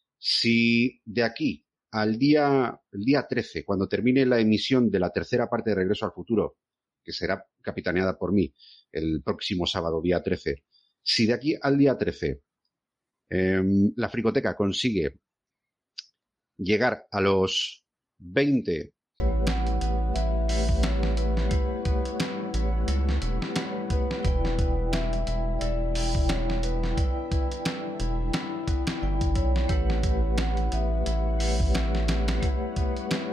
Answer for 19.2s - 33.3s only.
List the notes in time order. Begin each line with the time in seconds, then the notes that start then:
Already playing: A1 G3 A3 B3 E4 G4 A4 B4 C#5 F#5
19.46 E4 F#5, snare, closed hi-hat
19.67 closed hi-hat
19.81 A1 B3, closed hi-hat
20.14 A1 E4 E5, closed hi-hat
20.48 A3 E4 G4 B4 C#5 F#5, open hi-hat
20.69 kick
20.83 A4 C#5, snare, closed hi-hat
21.03 snare
21.17 E4 B4, closed hi-hat
21.37 snare
21.49 A3 E4 G4 B4 C#5, kick, closed hi-hat
21.54 F#5
21.85 B3, kick, closed hi-hat
22.05 closed hi-hat
22.20 E4, snare, closed hi-hat
22.54 A1 E4, closed hi-hat
22.88 C#2 A4, closed hi-hat
23.09 snare
23.22 E1 E4, closed hi-hat
23.42 snare
23.55 A3 E4 G4 B4 C#5 F#5, snare, closed hi-hat
23.90 B3 B4, kick, closed hi-hat
24.11 snare
24.23 E1 E4 D5 E5, kick, closed hi-hat
24.28 G5
24.45 snare
24.59 B3, kick, closed hi-hat
24.92 E4 E5, snare, closed hi-hat
25.13 closed hi-hat
25.27 E1 E4, closed hi-hat
25.59 E1 A4 D5, closed hi-hat
25.94 E4 D5 G5, open hi-hat
26.15 kick
26.27 E4 C#5, snare, closed hi-hat
26.50 snare
26.63 B3 B4, closed hi-hat
26.83 snare
26.95 D4 E4 D5, kick, closed hi-hat
27.00 G5
27.31 E4, kick, closed hi-hat
27.52 closed hi-hat
27.65 A4, snare, closed hi-hat
28.00 E1 E4, closed hi-hat
28.33 E4, snare, closed hi-hat
28.68 B3, kick, closed hi-hat
28.87 snare, closed hi-hat
29.01 G1 E4 D5 G5
29.21 kick, closed hi-hat
29.35 B1 E4 C#5, kick, closed hi-hat
29.56 snare
29.68 A1 G3 A3 G4 A4 B4 C#5 F#5, kick, closed hi-hat
29.73 F#5
29.90 snare
30.03 E4, kick, closed hi-hat
30.38 E4 F#5, snare, closed hi-hat
30.57 closed hi-hat
30.72 A1 B3 E5, closed hi-hat
31.06 A1 E4, closed hi-hat
31.39 A3 E4 G4 B4 C#5 F#5, open hi-hat
31.60 kick
31.74 A4, snare, closed hi-hat
31.95 snare
32.08 E4, snare, closed hi-hat
32.28 snare, closed hi-hat
32.40 A3 E4 G4 B4 C#5, kick, closed hi-hat
32.45 F#5
32.76 B3, kick, closed hi-hat
32.97 closed hi-hat
33.11 E4, snare, closed hi-hat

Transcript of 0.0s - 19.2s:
si de aquí al día, el día 13, cuando termine la emisión de la tercera parte de Regreso al Futuro, que será capitaneada por mí el próximo sábado, día 13, si de aquí al día 13 em, la Fricoteca consigue llegar a los 20